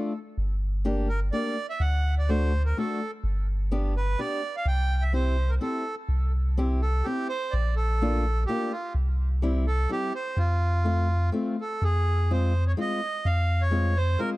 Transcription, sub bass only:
0.38 G1
1.80 D2
3.24 G1
4.66 C2
6.09 C2
7.53 A#1
8.95 C2
10.37 F2
11.82 F2
13.25 F2

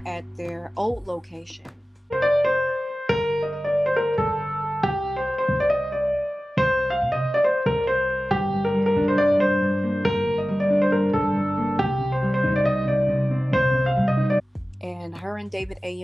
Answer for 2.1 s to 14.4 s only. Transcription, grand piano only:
2.12 C5
2.22 D5
2.45 C5
3.09 A#4
3.43 D#5
3.64 D5
3.86 C5
3.96 A#4
4.18 A4
4.83 G4
5.16 C5
5.38 C5
5.60 D5
5.70 D#5
5.92 D5
6.58 C5
6.90 F5
7.12 D#5
7.34 D5
7.44 C5
7.66 A#4
7.87 C5
8.31 G4
8.65 A#4
8.86 A#4
9.08 C5
9.18 D5
9.40 C5
10.05 A#4
10.38 D#5
10.60 D5
10.82 C5
10.92 A#4
11.13 A4
11.79 G4
12.12 C5
12.34 C5
12.56 D5
12.65 D#5
12.88 D5
13.53 C5
13.86 F5
14.08 D#5
14.30 D5

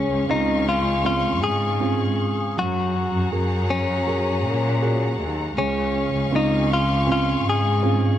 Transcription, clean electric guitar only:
Already playing: C#4
0.31 D#4
0.69 F4
1.06 F4
1.44 G#4
2.59 F#4
3.70 C#4
5.58 C#4
6.36 D#4
6.73 F4
7.12 F4
7.50 G#4

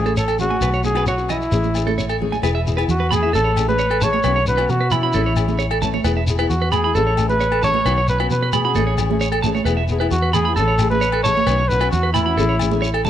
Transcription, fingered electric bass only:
Already playing: A1
0.61 B1
1.52 A1
2.43 E1
2.88 E2
3.33 A1
4.24 B1
4.69 B2
5.14 A1
6.04 E1
6.50 E2
6.95 A1
7.85 B1
8.30 B2
8.75 A1
9.65 E1
10.11 E2
10.56 A1
11.47 B1
11.93 E2
12.37 A1

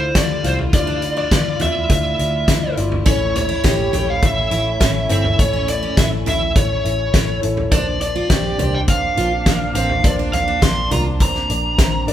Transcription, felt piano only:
Already playing: D3 E4 F4 A4 D5 E5
0.14 E4 F4 G4
0.43 E4 F4 F5
0.72 D3 E4 F4 D5
1.01 E4 F4 D5
1.30 E4 F4 D5
1.60 E4 F4 D5
1.89 E4 F4 D5
2.18 E4 F4 D5
2.47 E4 F4 D5
2.76 E4 F4 D5
3.05 A2 E4 A4 C#5
3.33 E4 A4
3.63 E4 A4 C#5
3.92 E4 A4 C#5
4.21 E4 A4 C#5
4.50 E4 A4 C#5
4.80 E4 A4 C#5
5.09 E4 A4 E5
5.38 A2 E4 A4 C#5
5.67 E4 A4 E5
5.96 E4 A4 E5
6.26 E4 A4 E5
6.54 E4 A4 E5
6.83 E4 A4 E5
7.13 E4 A4 C#5
7.41 E4 A4 C#5
7.71 A#2 D4 A#4 C5
8.28 D4 A#4 C5
8.57 D4 A#4 C5
8.86 D4 A#4 C5
9.16 D4 A#4 C5
9.45 D4 A#4 D5
9.73 D4 A#4 C5
10.03 A#2 D4 A#4 C5
10.32 D4 A#4 D5
10.61 D4 A#4 D5
10.90 D4 A#4 D5
11.20 D4 A#4 C5
11.49 D4 A#4 D5
11.79 D4 A#4 C5
12.07 D4 A#4 D5

